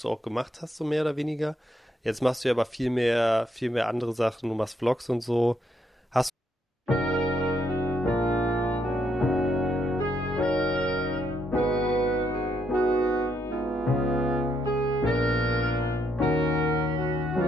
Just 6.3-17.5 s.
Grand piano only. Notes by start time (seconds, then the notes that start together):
6.88 F#1 F#2 C#4 D#4 F#4 A#4
8.03 A#1 A#2 D4 F4 G#4 A#4
9.19 F#1 F#2 C#4 D#4 F4 A#4
9.28 F#4
10.36 C#4 D#4 F#4 C#5
11.52 G#1 G#2 B3 D#4 F#4 G#4
12.69 B3 D#4 F#4 G#4
13.86 C#2 C#3 B3 C#4 F4 G#4
15.01 A#1 A#2 B3 D4 G#4 A#4
16.19 D#2 D#3 C#4 D#4 F#4 A#4
17.35 F#3 C#4 D#4 B4
17.44 C#5